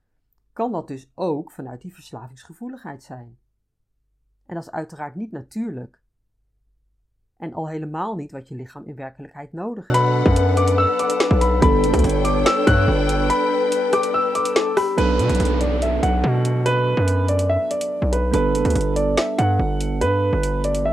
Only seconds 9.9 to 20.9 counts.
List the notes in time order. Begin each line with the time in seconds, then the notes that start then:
Already playing: B2 F#3 B3 D4 A4 B4 F#5
9.94 B4 B5, closed hi-hat
10.26 F#2, kick
10.36 closed hi-hat
10.57 D6, closed hi-hat
10.68 closed hi-hat
10.78 E6
10.99 D6, closed hi-hat
11.10 closed hi-hat
11.20 snare
11.31 B1, kick
11.41 B5, closed hi-hat
11.60 G1 G3 B3 D4 A4 B4 G5 B5, kick, closed hi-hat
11.83 F#1, closed hi-hat
11.94 D2, kick, closed hi-hat
11.99 closed hi-hat
12.04 G1 C#5, closed hi-hat
12.09 closed hi-hat
12.25 D6, closed hi-hat
12.46 E6, snare, closed hi-hat
12.67 G2 F#6, kick, closed hi-hat
12.88 G1
13.09 closed hi-hat
13.30 B4 B5, closed hi-hat
13.72 closed hi-hat
13.93 D6, cross-stick, closed hi-hat
14.03 closed hi-hat
14.14 E6
14.35 D6, closed hi-hat
14.45 closed hi-hat
14.56 A4, snare
14.77 G4 B5, cross-stick, open hi-hat
14.97 B1 F#3 B3 D4 A4 B4, closed hi-hat, downlifter
15.19 B2, closed hi-hat
15.29 B1, closed hi-hat
15.35 closed hi-hat
15.40 B1, closed hi-hat
15.45 closed hi-hat
15.61 D5, closed hi-hat
15.82 E5, closed hi-hat
16.03 B1 F#5, closed hi-hat
16.24 B2
16.45 closed hi-hat
16.66 B4, closed hi-hat
16.97 F#2
17.08 closed hi-hat
17.28 D5, closed hi-hat
17.39 closed hi-hat
17.50 E5
17.71 D5, closed hi-hat
17.81 closed hi-hat
18.02 B1
18.13 B4, closed hi-hat
18.31 G1 G3 B3 D4 A4 B4, closed hi-hat
18.54 F#1, closed hi-hat
18.65 D2, closed hi-hat
18.70 closed hi-hat
18.75 G1, closed hi-hat
18.81 closed hi-hat
18.96 D5, closed hi-hat
19.17 E5, snare, closed hi-hat
19.38 G2 F#5, closed hi-hat
19.59 G1
19.80 closed hi-hat
20.01 G2 B4, closed hi-hat, riser
20.33 G1
20.43 closed hi-hat
20.64 D5, closed hi-hat
20.75 closed hi-hat
20.86 E5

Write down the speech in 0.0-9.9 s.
kan dat dus ook vanuit die verslavingsgevoeligheid zijn. En dat is uiteraard niet natuurlijk. En al helemaal niet wat je lichaam in werkelijkheid nodig